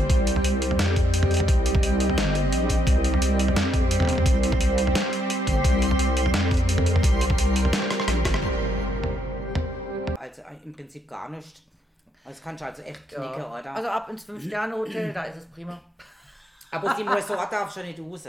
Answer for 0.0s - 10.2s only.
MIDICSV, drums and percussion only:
0, 0, Header, 1, 2, 480
1, 0, Start_track
1, 0, Key_signature, -3, "minor"
1, 0, Tempo, 346821
1, 134, Time_signature, 4, 2, 24, 8
1, 14057, End_track
2, 0, Start_track
2, 0, Title_t, "Drums"
2, 133, Note_on_c, 9, 36, 125
2, 136, Note_on_c, 9, 42, 77
2, 271, Note_off_c, 9, 36, 0
2, 275, Note_off_c, 9, 42, 0
2, 375, Note_on_c, 9, 42, 65
2, 502, Note_on_c, 9, 45, 35
2, 513, Note_off_c, 9, 42, 0
2, 615, Note_on_c, 9, 42, 80
2, 640, Note_off_c, 9, 45, 0
2, 753, Note_off_c, 9, 42, 0
2, 857, Note_on_c, 9, 42, 63
2, 983, Note_on_c, 9, 45, 34
2, 995, Note_off_c, 9, 42, 0
2, 1096, Note_on_c, 9, 38, 120
2, 1096, Note_on_c, 9, 42, 82
2, 1121, Note_off_c, 9, 45, 0
2, 1234, Note_off_c, 9, 38, 0
2, 1234, Note_off_c, 9, 42, 0
2, 1333, Note_on_c, 9, 36, 107
2, 1335, Note_on_c, 9, 42, 36
2, 1471, Note_off_c, 9, 36, 0
2, 1474, Note_off_c, 9, 42, 0
2, 1573, Note_on_c, 9, 42, 78
2, 1699, Note_on_c, 9, 45, 77
2, 1711, Note_off_c, 9, 42, 0
2, 1811, Note_on_c, 9, 42, 28
2, 1837, Note_off_c, 9, 45, 0
2, 1856, Note_off_c, 9, 42, 0
2, 1856, Note_on_c, 9, 42, 41
2, 1893, Note_off_c, 9, 42, 0
2, 1893, Note_on_c, 9, 42, 52
2, 1940, Note_on_c, 9, 45, 59
2, 2032, Note_off_c, 9, 42, 0
2, 2052, Note_on_c, 9, 36, 126
2, 2056, Note_on_c, 9, 42, 74
2, 2078, Note_off_c, 9, 45, 0
2, 2190, Note_off_c, 9, 36, 0
2, 2194, Note_off_c, 9, 42, 0
2, 2294, Note_on_c, 9, 42, 61
2, 2417, Note_on_c, 9, 36, 106
2, 2424, Note_on_c, 9, 45, 32
2, 2433, Note_off_c, 9, 42, 0
2, 2534, Note_on_c, 9, 42, 78
2, 2555, Note_off_c, 9, 36, 0
2, 2563, Note_off_c, 9, 45, 0
2, 2673, Note_off_c, 9, 42, 0
2, 2772, Note_on_c, 9, 42, 58
2, 2900, Note_on_c, 9, 45, 34
2, 2911, Note_off_c, 9, 42, 0
2, 3014, Note_on_c, 9, 38, 115
2, 3014, Note_on_c, 9, 42, 77
2, 3038, Note_off_c, 9, 45, 0
2, 3152, Note_off_c, 9, 38, 0
2, 3152, Note_off_c, 9, 42, 0
2, 3254, Note_on_c, 9, 42, 35
2, 3392, Note_off_c, 9, 42, 0
2, 3495, Note_on_c, 9, 42, 77
2, 3633, Note_off_c, 9, 42, 0
2, 3729, Note_on_c, 9, 36, 60
2, 3734, Note_on_c, 9, 42, 63
2, 3868, Note_off_c, 9, 36, 0
2, 3872, Note_off_c, 9, 42, 0
2, 3969, Note_on_c, 9, 36, 117
2, 3976, Note_on_c, 9, 42, 72
2, 4108, Note_off_c, 9, 36, 0
2, 4115, Note_off_c, 9, 42, 0
2, 4213, Note_on_c, 9, 42, 61
2, 4342, Note_on_c, 9, 45, 33
2, 4352, Note_off_c, 9, 42, 0
2, 4455, Note_on_c, 9, 42, 78
2, 4480, Note_off_c, 9, 45, 0
2, 4593, Note_off_c, 9, 42, 0
2, 4698, Note_on_c, 9, 42, 58
2, 4821, Note_on_c, 9, 45, 32
2, 4836, Note_off_c, 9, 42, 0
2, 4933, Note_on_c, 9, 38, 112
2, 4933, Note_on_c, 9, 42, 71
2, 4960, Note_off_c, 9, 45, 0
2, 5071, Note_off_c, 9, 38, 0
2, 5071, Note_off_c, 9, 42, 0
2, 5170, Note_on_c, 9, 36, 101
2, 5172, Note_on_c, 9, 42, 35
2, 5308, Note_off_c, 9, 36, 0
2, 5310, Note_off_c, 9, 42, 0
2, 5411, Note_on_c, 9, 42, 77
2, 5537, Note_on_c, 9, 45, 72
2, 5550, Note_off_c, 9, 42, 0
2, 5569, Note_off_c, 9, 45, 0
2, 5569, Note_on_c, 9, 45, 58
2, 5605, Note_off_c, 9, 45, 0
2, 5605, Note_on_c, 9, 45, 47
2, 5640, Note_off_c, 9, 45, 0
2, 5640, Note_on_c, 9, 45, 39
2, 5656, Note_on_c, 9, 42, 61
2, 5673, Note_off_c, 9, 45, 0
2, 5673, Note_on_c, 9, 45, 31
2, 5712, Note_off_c, 9, 45, 0
2, 5712, Note_on_c, 9, 45, 26
2, 5749, Note_off_c, 9, 45, 0
2, 5749, Note_on_c, 9, 45, 22
2, 5784, Note_off_c, 9, 45, 0
2, 5784, Note_on_c, 9, 45, 56
2, 5795, Note_off_c, 9, 42, 0
2, 5892, Note_on_c, 9, 36, 113
2, 5897, Note_on_c, 9, 42, 72
2, 5922, Note_off_c, 9, 45, 0
2, 6031, Note_off_c, 9, 36, 0
2, 6035, Note_off_c, 9, 42, 0
2, 6137, Note_on_c, 9, 42, 62
2, 6260, Note_on_c, 9, 36, 100
2, 6263, Note_on_c, 9, 45, 36
2, 6275, Note_off_c, 9, 42, 0
2, 6374, Note_on_c, 9, 42, 74
2, 6399, Note_off_c, 9, 36, 0
2, 6401, Note_off_c, 9, 45, 0
2, 6513, Note_off_c, 9, 42, 0
2, 6616, Note_on_c, 9, 42, 59
2, 6744, Note_on_c, 9, 45, 36
2, 6754, Note_off_c, 9, 42, 0
2, 6856, Note_on_c, 9, 38, 111
2, 6856, Note_on_c, 9, 42, 74
2, 6882, Note_off_c, 9, 45, 0
2, 6994, Note_off_c, 9, 38, 0
2, 6994, Note_off_c, 9, 42, 0
2, 7097, Note_on_c, 9, 42, 35
2, 7236, Note_off_c, 9, 42, 0
2, 7335, Note_on_c, 9, 42, 77
2, 7474, Note_off_c, 9, 42, 0
2, 7572, Note_on_c, 9, 36, 58
2, 7576, Note_on_c, 9, 42, 60
2, 7710, Note_off_c, 9, 36, 0
2, 7714, Note_off_c, 9, 42, 0
2, 7812, Note_on_c, 9, 36, 113
2, 7816, Note_on_c, 9, 42, 75
2, 7950, Note_off_c, 9, 36, 0
2, 7954, Note_off_c, 9, 42, 0
2, 8056, Note_on_c, 9, 42, 61
2, 8182, Note_on_c, 9, 45, 37
2, 8194, Note_off_c, 9, 42, 0
2, 8294, Note_on_c, 9, 42, 76
2, 8320, Note_off_c, 9, 45, 0
2, 8433, Note_off_c, 9, 42, 0
2, 8536, Note_on_c, 9, 42, 61
2, 8662, Note_on_c, 9, 45, 37
2, 8674, Note_off_c, 9, 42, 0
2, 8772, Note_on_c, 9, 38, 112
2, 8772, Note_on_c, 9, 42, 76
2, 8801, Note_off_c, 9, 45, 0
2, 8911, Note_off_c, 9, 38, 0
2, 8911, Note_off_c, 9, 42, 0
2, 9013, Note_on_c, 9, 36, 97
2, 9014, Note_on_c, 9, 42, 17
2, 9052, Note_off_c, 9, 42, 0
2, 9052, Note_on_c, 9, 42, 22
2, 9094, Note_off_c, 9, 42, 0
2, 9094, Note_on_c, 9, 42, 28
2, 9151, Note_off_c, 9, 36, 0
2, 9232, Note_off_c, 9, 42, 0
2, 9257, Note_on_c, 9, 42, 75
2, 9384, Note_on_c, 9, 45, 84
2, 9395, Note_off_c, 9, 42, 0
2, 9499, Note_on_c, 9, 42, 64
2, 9522, Note_off_c, 9, 45, 0
2, 9629, Note_on_c, 9, 45, 63
2, 9637, Note_off_c, 9, 42, 0
2, 9734, Note_on_c, 9, 36, 116
2, 9744, Note_on_c, 9, 42, 78
2, 9768, Note_off_c, 9, 45, 0
2, 9872, Note_off_c, 9, 36, 0
2, 9882, Note_off_c, 9, 42, 0
2, 9982, Note_on_c, 9, 42, 64
2, 10102, Note_on_c, 9, 36, 102
2, 10108, Note_on_c, 9, 45, 37
2, 10120, Note_off_c, 9, 42, 0
2, 10219, Note_on_c, 9, 42, 80
2, 10240, Note_off_c, 9, 36, 0
2, 10247, Note_off_c, 9, 45, 0
2, 10358, Note_off_c, 9, 42, 0
2, 10462, Note_on_c, 9, 42, 63
2, 10587, Note_on_c, 9, 45, 37
2, 10600, Note_off_c, 9, 42, 0
2, 10699, Note_on_c, 9, 37, 60
2, 10699, Note_on_c, 9, 38, 111
2, 10699, Note_on_c, 9, 42, 81
2, 10726, Note_off_c, 9, 45, 0
2, 10825, Note_off_c, 9, 37, 0
2, 10825, Note_on_c, 9, 37, 57
2, 10837, Note_off_c, 9, 38, 0
2, 10837, Note_off_c, 9, 42, 0
2, 10940, Note_off_c, 9, 37, 0
2, 10940, Note_on_c, 9, 37, 74
2, 10940, Note_on_c, 9, 42, 37
2, 11067, Note_off_c, 9, 37, 0
2, 11067, Note_on_c, 9, 37, 67
2, 11079, Note_off_c, 9, 42, 0
2, 11181, Note_off_c, 9, 37, 0
2, 11181, Note_on_c, 9, 37, 85
2, 11181, Note_on_c, 9, 42, 81
2, 11319, Note_off_c, 9, 37, 0
2, 11319, Note_off_c, 9, 42, 0
2, 11415, Note_on_c, 9, 36, 58
2, 11422, Note_on_c, 9, 37, 96
2, 11422, Note_on_c, 9, 42, 67
2, 11544, Note_off_c, 9, 37, 0
2, 11544, Note_on_c, 9, 37, 90
2, 11554, Note_off_c, 9, 36, 0
2, 11561, Note_off_c, 9, 42, 0
2, 11682, Note_off_c, 9, 37, 0
2, 12505, Note_on_c, 9, 45, 35
2, 12643, Note_off_c, 9, 45, 0
2, 13222, Note_on_c, 9, 45, 76
2, 13361, Note_off_c, 9, 45, 0
2, 13942, Note_on_c, 9, 45, 34
2, 14057, Note_off_c, 9, 45, 0
2, 14057, End_track
0, 0, End_of_file